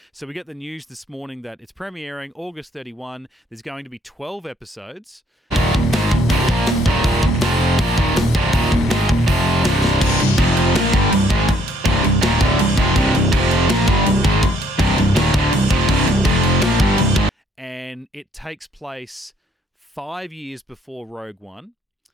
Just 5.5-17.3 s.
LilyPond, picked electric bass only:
\new Staff \with { instrumentName = "Picked electric bass" } { \clef bass \time 4/4 \key c \minor \tempo 4 = 163 ees,,8 ees,,8 aes,,8 ees,,8 c,,8 bes,,8 ees,,8 ees,,8 | ees,,8 ees,,8 f,,4 bes,,8 ees,,8 ees,,8 c,,8 | ees,,8 ees,,8 aes,,8 ees,,8 f,,4 c,,4 | c,,8 c,,8 f,,4 bes,,8 g,,8 c,,8 aes,,8 |
r4 c,,8 c,,8 ees,,8 d,,8 c,,8 f,,8 | c,,8 c,,8 f,,4 bes,,8 g,,8 c,,8 aes,,8 | r4 c,,8 c,,8 ees,,8 d,,8 c,,8 f,,8 | c,,8 c,,8 f,,4 bes,,8 g,,8 c,,8 aes,,8 | }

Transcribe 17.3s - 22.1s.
and it takes place five years before Rogue One